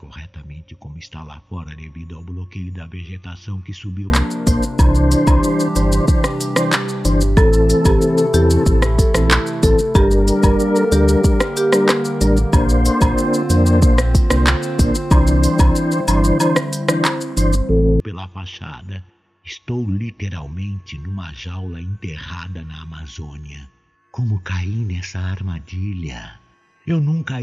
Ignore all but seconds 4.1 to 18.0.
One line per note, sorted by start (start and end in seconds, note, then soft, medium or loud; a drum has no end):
4.10 4.23 C2 medium
4.10 9.91 C3 medium
4.10 4.76 F3 medium
4.10 4.75 A#3 medium
4.10 7.33 D4 medium
4.10 4.75 A#4 medium
4.15 clap loud
4.15 shaker medium
4.31 shaker medium
4.46 4.59 A#1 loud
4.46 4.64 A#3 medium
4.46 4.64 D4 medium
4.46 4.65 C5 medium
4.46 kick medium
4.46 closed hi-hat medium
4.46 cabasa medium
4.46 shaker medium
4.63 shaker medium
4.79 5.15 C2 loud
4.79 5.68 E3 medium
4.79 7.35 E3 medium
4.79 7.35 G3 medium
4.79 5.68 D4 medium
4.79 7.34 G4 medium
4.79 5.68 C5 loud
4.79 kick loud
4.79 high woodblock medium
4.79 shaker medium
4.95 shaker medium
5.11 closed hi-hat medium
5.11 cabasa medium
5.11 shaker medium
5.27 5.39 C2 medium
5.27 kick medium
5.27 high woodblock medium
5.27 shaker medium
5.44 shaker medium
5.60 shaker medium
5.75 6.00 G1 medium
5.75 6.05 E3 medium
5.75 6.05 D4 medium
5.75 6.06 C5 medium
5.75 closed hi-hat medium
5.75 cabasa medium
5.75 shaker medium
5.92 shaker medium
6.08 6.26 E3 medium
6.08 6.26 D4 medium
6.08 6.26 C5 loud
6.08 kick medium
6.08 shaker medium
6.24 cross-stick medium
6.24 shaker medium
6.41 closed hi-hat medium
6.41 cabasa medium
6.41 shaker medium
6.56 6.74 E3 medium
6.56 6.74 D4 medium
6.56 6.74 C5 medium
6.56 cross-stick loud
6.56 shaker medium
6.73 clap loud
6.73 shaker medium
6.89 shaker soft
7.05 7.39 G1 loud
7.05 7.22 E3 medium
7.05 7.23 D4 medium
7.05 7.23 C5 medium
7.05 closed hi-hat medium
7.05 cabasa medium
7.05 shaker medium
7.21 shaker medium
7.37 7.74 A1 loud
7.37 9.92 E3 medium
7.37 8.26 E3 medium
7.37 9.92 A3 medium
7.37 8.26 C4 medium
7.37 9.93 E4 medium
7.37 9.93 A4 medium
7.37 7.57 A4 loud
7.37 8.26 A4 loud
7.37 kick loud
7.37 high woodblock medium
7.37 shaker medium
7.53 shaker medium
7.69 closed hi-hat medium
7.69 cabasa medium
7.69 shaker medium
7.85 7.97 A1 medium
7.85 7.96 G4 medium
7.85 kick loud
7.85 high woodblock medium
7.85 shaker medium
8.02 shaker medium
8.18 8.28 A4 medium
8.18 shaker medium
8.34 8.58 E2 loud
8.34 8.64 E3 medium
8.34 8.64 C4 medium
8.34 8.44 G4 medium
8.34 8.64 A4 medium
8.34 closed hi-hat medium
8.34 cabasa medium
8.34 shaker medium
8.50 shaker medium
8.66 9.03 A1 loud
8.66 8.84 E3 medium
8.66 8.84 C4 medium
8.66 8.84 A4 loud
8.66 kick medium
8.66 shaker medium
8.82 cross-stick medium
8.82 shaker medium
8.98 9.09 A4 medium
8.98 kick loud
8.98 closed hi-hat medium
8.98 cabasa medium
8.98 shaker medium
9.14 9.39 A#1 medium
9.14 9.32 E3 medium
9.14 9.32 C4 medium
9.14 9.32 A4 medium
9.14 cross-stick loud
9.14 shaker medium
9.31 clap loud
9.31 shaker medium
9.47 shaker soft
9.63 9.75 A1 loud
9.63 9.81 E3 medium
9.63 9.81 C4 medium
9.63 9.73 A4 medium
9.63 9.81 A4 medium
9.63 kick medium
9.63 closed hi-hat medium
9.63 cabasa medium
9.63 shaker medium
9.79 shaker medium
9.95 10.32 G1 loud
9.95 15.07 D3 medium
9.95 10.84 G3 loud
9.95 12.51 G3 medium
9.95 15.07 A#3 medium
9.95 10.84 D4 medium
9.95 10.15 G4 loud
9.95 12.51 G4 medium
9.95 12.51 A#4 medium
9.95 10.84 A#4 loud
9.95 kick loud
9.95 high woodblock medium
9.95 shaker medium
10.11 shaker medium
10.27 closed hi-hat medium
10.27 cabasa medium
10.27 shaker medium
10.43 10.56 G1 medium
10.43 10.54 A#4 medium
10.43 kick loud
10.43 high woodblock medium
10.43 shaker medium
10.60 shaker medium
10.76 10.86 A4 medium
10.76 shaker medium
10.92 11.16 D2 medium
10.92 11.22 G3 medium
10.92 11.22 D4 medium
10.92 11.02 G4 medium
10.92 11.22 A#4 medium
10.92 closed hi-hat medium
10.92 cabasa medium
10.92 shaker medium
11.08 shaker medium
11.24 11.42 G3 medium
11.24 11.42 D4 medium
11.24 11.42 A#4 loud
11.24 kick medium
11.24 shaker medium
11.40 cross-stick loud
11.40 shaker medium
11.57 11.67 G4 medium
11.57 closed hi-hat medium
11.57 cabasa medium
11.57 shaker medium
11.72 11.90 G3 medium
11.72 11.90 D4 medium
11.72 11.91 A#4 medium
11.72 cross-stick loud
11.72 shaker medium
11.89 cross-stick loud
11.89 clap loud
11.89 shaker medium
12.05 shaker medium
12.21 12.45 A1 medium
12.21 12.39 G3 medium
12.21 12.39 D4 medium
12.21 12.39 A#4 medium
12.21 closed hi-hat medium
12.21 cabasa medium
12.21 shaker medium
12.37 shaker medium
12.53 12.90 A#1 loud
12.53 13.42 A#3 medium
12.53 17.65 C4 medium
12.53 13.42 D4 medium
12.53 15.09 F4 medium
12.53 13.42 C5 loud
12.53 17.66 C5 medium
12.53 kick loud
12.53 high woodblock medium
12.53 shaker medium
12.69 shaker medium
12.85 closed hi-hat medium
12.85 cabasa medium
12.85 shaker medium
13.01 13.14 A#1 loud
13.01 kick loud
13.01 high woodblock medium
13.01 shaker medium
13.18 shaker medium
13.34 shaker medium
13.50 13.84 F2 loud
13.50 13.80 A#3 medium
13.50 13.80 D4 medium
13.50 13.80 C5 medium
13.50 closed hi-hat medium
13.50 cabasa medium
13.50 shaker medium
13.66 shaker medium
13.82 14.19 A#1 loud
13.82 14.00 A#3 medium
13.82 14.00 D4 medium
13.82 14.00 C5 loud
13.82 kick medium
13.82 shaker medium
13.98 cross-stick medium
13.98 shaker medium
14.15 kick loud
14.15 closed hi-hat medium
14.15 cabasa medium
14.15 shaker medium
14.30 14.55 C2 loud
14.30 14.48 A#3 medium
14.30 14.48 D4 medium
14.30 14.48 C5 medium
14.30 cross-stick loud
14.30 shaker medium
14.47 clap loud
14.47 shaker medium
14.63 shaker soft
14.78 14.91 A#1 loud
14.78 14.96 A#3 medium
14.78 14.97 D4 medium
14.78 14.97 C5 medium
14.78 kick medium
14.78 closed hi-hat medium
14.78 cabasa medium
14.78 shaker medium
14.95 shaker medium
15.11 15.48 C2 loud
15.11 17.67 D3 medium
15.11 16.00 E3 medium
15.11 17.67 G3 medium
15.11 16.00 D4 medium
15.11 17.67 E4 medium
15.11 16.00 C5 loud
15.11 kick loud
15.11 high woodblock medium
15.11 shaker medium
15.27 shaker medium
15.43 closed hi-hat medium
15.43 cabasa medium
15.43 shaker medium
15.59 15.72 C2 medium
15.59 kick loud
15.59 high woodblock medium
15.59 shaker medium
15.76 shaker medium
15.92 shaker medium
16.08 16.32 G1 medium
16.08 16.38 E3 medium
16.08 16.38 D4 medium
16.08 16.38 C5 medium
16.08 closed hi-hat medium
16.08 cabasa medium
16.08 high woodblock medium
16.08 shaker medium
16.24 shaker medium
16.40 16.58 E3 medium
16.40 16.58 D4 medium
16.40 16.58 C5 loud
16.40 high woodblock medium
16.40 shaker medium
16.56 cross-stick medium
16.56 shaker medium
16.73 closed hi-hat medium
16.73 cabasa medium
16.73 shaker medium
16.88 17.06 E3 medium
16.88 17.06 D4 medium
16.88 17.07 C5 medium
16.88 cross-stick loud
16.88 shaker medium
17.05 clap loud
17.05 high woodblock medium
17.05 shaker medium
17.21 shaker soft
17.37 17.61 G1 loud
17.37 17.55 E3 medium
17.37 17.55 D4 medium
17.37 17.55 C5 medium
17.37 closed hi-hat medium
17.37 cabasa medium
17.37 shaker medium
17.53 shaker medium
17.69 18.00 A1 medium
17.69 18.00 C3 medium
17.69 18.00 E3 medium
17.69 18.00 A3 medium
17.69 18.00 C4 medium
17.69 18.00 E4 medium
17.69 17.90 A4 medium
17.69 18.00 A4 medium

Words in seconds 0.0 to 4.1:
corretamente como está lá fora devido ao bloqueio da vegetação que subiu